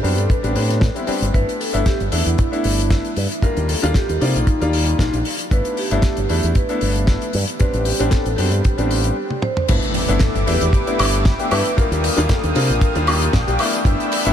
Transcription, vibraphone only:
0.00 0.15 G4 medium
0.19 0.31 A4 medium
0.30 1.04 B4 medium
1.34 1.58 B4 loud
1.60 1.87 A4 medium
1.86 1.98 G4 loud
2.12 3.13 E4 medium
3.43 3.67 A#4 loud
3.69 3.96 A4 medium
3.95 4.22 G4 loud
4.21 5.22 D#4 medium
5.52 5.79 B4 loud
5.79 6.27 G4 medium
6.31 6.55 G4 medium
6.56 7.31 B4 medium
7.60 7.84 B4 loud
7.86 8.10 G4 medium
8.11 8.36 A4 loud
8.36 9.38 G4 medium
9.42 9.69 C5 loud
9.69 10.17 B4 loud
10.21 10.48 A4 loud
10.47 11.21 G4 medium
11.52 11.64 B4 loud
11.78 12.32 A#4 loud
12.29 12.57 A4 medium
12.55 13.30 A#4 loud

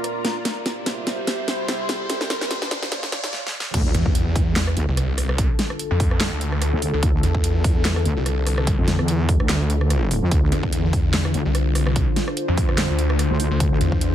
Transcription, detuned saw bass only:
3.95 4.75 E2 loud
4.88 5.48 C2 medium
5.91 6.30 F2 loud
6.32 6.71 D2 loud
6.93 7.01 D2 loud
7.23 8.04 E2 loud
8.17 8.77 C2 loud
10.52 11.33 E2 medium
11.45 12.05 C2 medium
12.48 12.88 F2 medium
12.89 13.29 D2 loud
13.51 13.59 D2 loud
13.81 14.14 E2 loud

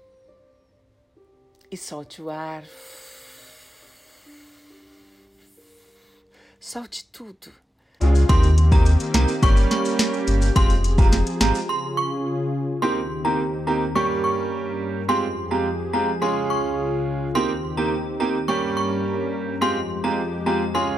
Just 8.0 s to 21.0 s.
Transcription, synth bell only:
8.29 8.40 C6 loud
8.72 8.83 A#5 medium
9.14 9.26 A#5 medium
9.43 9.54 C#6 medium
9.71 9.82 C#6 medium
10.56 10.67 C6 loud
10.98 11.10 A#5 medium
11.41 11.52 A#5 medium
11.69 11.80 C6 medium
11.97 12.08 C#6 medium
12.82 12.93 C6 medium
13.25 13.36 A#5 medium
13.67 13.78 A#5 medium
13.96 14.07 C#6 medium
14.24 14.35 C#6 medium
15.09 15.20 C6 loud
15.51 15.62 A#5 medium
15.93 16.05 A#5 medium
16.22 16.33 C6 medium
16.50 16.61 C#6 medium
17.35 17.46 C6 loud
17.77 17.89 A#5 medium
18.20 18.31 A#5 medium
18.48 18.59 C#6 medium
18.77 18.88 C#6 medium
19.62 19.73 C6 loud
20.04 20.15 A#5 medium
20.46 20.58 A#5 medium
20.75 20.86 C6 medium

